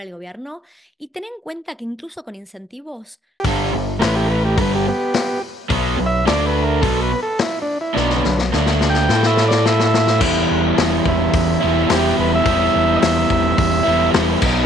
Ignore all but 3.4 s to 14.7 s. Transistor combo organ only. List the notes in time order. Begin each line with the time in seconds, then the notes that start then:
4.00 A#4
4.04 B4
4.16 G4
4.26 A#4
4.31 B4
4.45 G4
4.57 A#4
4.61 B4
4.75 G4
4.88 B3 G4
6.06 E5
6.27 D5
6.46 B4
6.64 A#4
6.81 A4
7.03 B4
7.23 A4
7.42 E4
7.62 D4
7.81 E4
7.95 D4
8.16 D3 B3
8.90 G5
9.26 E5
9.48 D5
9.68 E5
9.86 E5
11.09 E4
11.89 G4
12.21 B4
12.35 E5
12.96 D#5
13.01 E5